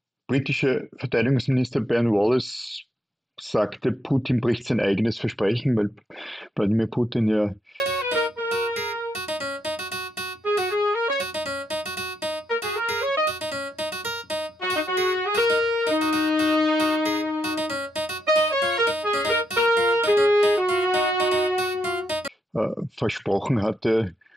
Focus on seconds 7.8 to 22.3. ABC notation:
X:1
M:4/4
L:1/16
Q:"Swing 16ths" 1/4=116
K:Dbmix
V:1 name="Horn section"
d c B2 B6 z6 | z4 A G A2 B d2 z4 z | z4 B A B2 d e2 z4 z | z4 G E G3 A B4 E2- |
E12 z4 | e2 d2 B2 A2 B2 B4 A2- | A2 G12 z2 |]
V:2 name="Harpsichord"
G2 E2 z G2 A2 z G E D2 E G | G2 G2 z G2 z3 G E D2 E G | G2 E2 z G2 A2 z G E D2 E G | B2 E2 z G2 A2 z G E z2 E G |
G2 G2 z G2 A2 z G E D2 E G | z E2 F2 E2 D E2 G2 F2 E D | z E2 F2 E2 E E2 G2 F2 E z |]